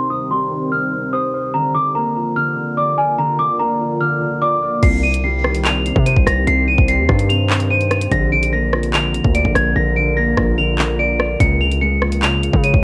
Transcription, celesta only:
0.10 D#6
0.31 C6
0.72 F6
1.13 D#6
1.54 A#5
1.75 D6
1.95 A#5
2.36 F6
2.77 D6
2.98 G#5
3.18 A#5
3.39 D6
3.60 A#5
4.01 F6
4.42 D6
4.83 C7
5.03 D#7
5.24 C7
5.65 F7
6.06 D#7
6.27 A#6
6.47 C7
6.68 D#7
6.88 C7
7.29 F7
7.70 D#7
8.12 A#6
8.32 D7
8.53 A#6
8.94 F7
9.35 D7
9.55 G#6
9.76 A#6
9.96 D7
10.17 A#6
10.58 F7
10.99 D7
11.40 C#7
11.61 F7
11.81 C#7
12.22 F7
12.64 D#7

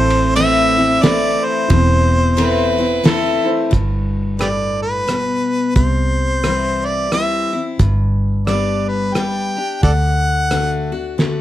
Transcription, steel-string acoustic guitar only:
Already playing: A2
0.35 E3 A3 C4 E4
0.77 C4 E4
1.02 E3 A3 C4 E4
1.70 E2
2.37 E3 A3 C4 E4
2.78 C4 E4
3.04 E3 A3 C4 E4
3.71 G2
4.39 A2
5.08 B2
5.76 C3
6.43 E3 G3 C4 E4
7.12 E3 G3 C4 E4
7.53 C4 E4
7.79 G2
8.47 G3 B3 D4 G4
9.15 G3 B3 D4 G4
9.57 D4 G4
9.83 D3
10.51 D3 A3 D4 F#4
10.92 D4 F#4
11.18 D3 A3 D4 F#4

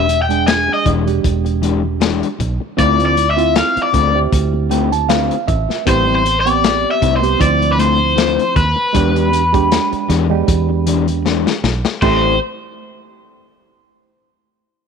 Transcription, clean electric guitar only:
0.08 muted clean electric guitar stroke
0.68 muted clean electric guitar stroke
0.85 E3 G#3 D4 G4
1.06 muted clean electric guitar stroke
1.24 muted clean electric guitar stroke
1.45 muted clean electric guitar stroke
1.62 E3 G#3 D4 G4
1.83 muted clean electric guitar stroke
2.01 E3 G#3 D4 G4
2.39 muted clean electric guitar stroke
2.60 muted clean electric guitar stroke
2.77 D3 A3 C4 F4
2.99 A3 C4 F4
3.17 muted clean electric guitar stroke
3.76 muted clean electric guitar stroke
3.93 D3 A3 C4 F4
4.14 muted clean electric guitar stroke
4.32 muted clean electric guitar stroke
4.53 muted clean electric guitar stroke
4.70 D3 A3 C4 F4
4.91 muted clean electric guitar stroke
5.09 D3 A3 C4 F4
5.48 muted clean electric guitar stroke
5.69 muted clean electric guitar stroke
5.86 A2 G3 C4 E4
6.07 G3 C4 E4
6.25 muted clean electric guitar stroke
6.84 muted clean electric guitar stroke
7.01 A2 G3 C4 E4
7.22 muted clean electric guitar stroke
7.40 muted clean electric guitar stroke
7.61 muted clean electric guitar stroke
7.77 D3 A3 C4 F4
8.00 muted clean electric guitar stroke
8.16 D3 A3 C4 F4
8.55 muted clean electric guitar stroke
8.76 muted clean electric guitar stroke
8.94 E3 G#3 D4 G4
9.14 G#3 D4 G4
9.32 muted clean electric guitar stroke
9.92 muted clean electric guitar stroke
10.09 E3 G#3 D4 G4
10.30 muted clean electric guitar stroke
10.47 muted clean electric guitar stroke
10.69 muted clean electric guitar stroke
10.86 E3 G#3 D4 G4
11.08 muted clean electric guitar stroke
11.25 E3 G#3 D4 G4
11.64 muted clean electric guitar stroke
11.86 muted clean electric guitar stroke
12.03 A3 E4 G4 C5

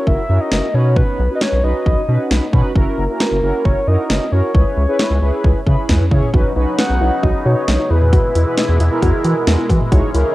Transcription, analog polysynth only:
Already playing: C#4 E4 F#4 A#4
0.29 C#4 E4 F#4 A#4
0.74 C#4 D#4 F#4 B4
1.30 C#4 D#4 F#4 B4
1.64 C#4 D#4 F#4 B4
2.08 C#4 D#4 F#4 B4
2.53 C#4 D#4 F#4 B4
2.76 C#4 E4 F#4 A#4
3.09 C#4 E4 F#4 A#4
3.43 C#4 E4 F#4 A#4
3.88 C#4 E4 F#4 A#4
4.32 C#4 E4 F#4 A#4
4.55 C#4 E4 G#4 B4
4.88 C#4 E4 G#4 B4
5.22 C#4 E4 G#4 B4
5.66 C#4 E4 G#4 B4
6.11 C#4 E4 G#4 C#5
6.34 C#4 D#4 F#4 B4
6.56 C#4 D#4 F#4 B4
7.01 C#4 D#4 F#4 B4
7.90 B3 E4 G#4 B4
8.46 B3 E4 G#4 B4
8.91 B3 E4 G#4 A#4
9.92 D#4 E4 G#4 C#5
10.14 D#4 E4 G#4 A#4

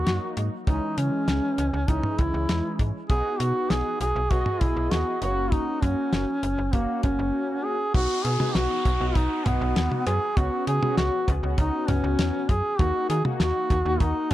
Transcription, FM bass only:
0.07 F#2
0.37 G#2
0.67 C#2
0.98 C#3
1.28 C#2
1.58 C#2
1.73 C#2
1.88 C#2
2.19 C#2
2.34 C#2
2.49 E2
2.79 G#2
3.10 B1
3.40 B2
3.70 B1
4.01 B1
4.16 B1
4.31 B1
4.61 B1
4.76 B1
4.91 D#2
5.22 F#1
5.82 F#2
6.13 F#1
6.43 F#1
6.58 F#1
6.73 F#1
7.04 F#1
7.19 F#1
7.94 B1
8.25 B2
8.55 B1
8.85 B1
9.01 B1
9.16 B1
9.46 B1
9.61 B1
9.76 D#2
10.07 F#2
10.37 C#2
10.67 C#3
10.98 C#2
11.28 C#2
11.43 C#2
11.58 C#2
11.89 C#2
12.04 C#2
12.19 E2
12.49 F#2
12.79 D#2
13.10 D#3
13.40 D#2
13.70 D#2
13.85 D#2
14.00 D#2

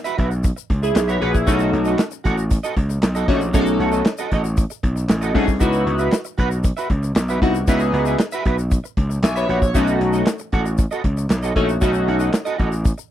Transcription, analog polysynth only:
0.83 E4 G#4
1.09 C#5
1.21 G#4 B4
1.34 E4 G#4
1.47 A3 C#4 D#4 F#4
3.28 A3 C#4 D#4 F#4
3.54 A3 C#4 D#4 G#4
3.61 A4
5.34 A3 C#4 D#4 G#4
5.60 B3 D#4 E4 F#4
7.41 B3 D#4 E4 F#4
7.68 B3 D#4 E4 G#4
9.23 E5 G#5
9.36 C#5 E5
9.62 C#5
9.75 A3 C#4 D#4 F#4
11.56 A3 C#4 D#4 F#4
11.81 A3 C#4 D#4 F#4

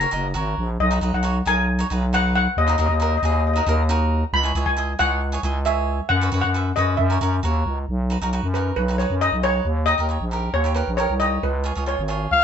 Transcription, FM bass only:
0.13 F#1
0.35 G#1
0.58 A#1
0.80 B1
1.01 B1
1.13 B1
1.46 B1
1.91 B1
2.57 D#2
2.79 D#2
2.89 D#2
3.23 D#2
3.67 D#2
4.33 C#2
4.55 C#2
4.66 C#2
5.00 C#2
5.43 C#2
6.10 F#2
6.32 F#2
6.44 F#2
6.77 F#2
6.99 F#2
7.21 F#2
7.43 D#2
7.66 C#2
7.89 B1
8.22 B1
8.43 F#2
8.77 B1
9.10 F#2
9.32 B1
9.65 D#2
9.99 D#2
10.21 A#1
10.54 D#2
10.88 A#1
11.10 C2
11.43 C#2
11.77 C#2
11.99 G#1
12.31 C#2

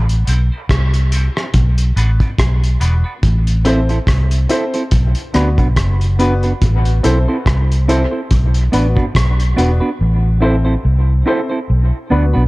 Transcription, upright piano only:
0.27 C4 E4 A4 C5
1.12 C4 E4 A4 C5
1.96 B3 D4 F#4 B4
2.80 B3 D4 F#4 B4
3.65 C4 E4 A4 C5
4.49 C4 E4 A4 C5
5.34 B3 D4 F#4 B4
6.19 B3 D4 F#4 B4
7.03 C4 E4 A4 C5
7.89 C4 E4 A4 C5
8.73 B3 D4 F#4 B4
9.58 B3 D4 F#4 B4
10.42 C4 E4 A4 C5
11.26 C4 E4 A4 C5
12.11 B3 D4 F#4 B4

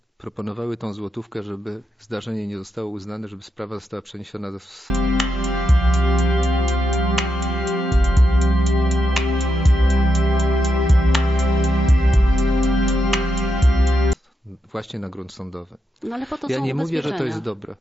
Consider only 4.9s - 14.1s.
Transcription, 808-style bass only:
Already playing: F1
5.69 C2
7.92 F1
8.17 C2
9.65 C2
10.90 C2
11.88 C2
12.14 F1
13.62 C2

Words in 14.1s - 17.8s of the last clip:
właśnie na grunt sądowy. No ale po to ja nie mówię, że to jest dobre.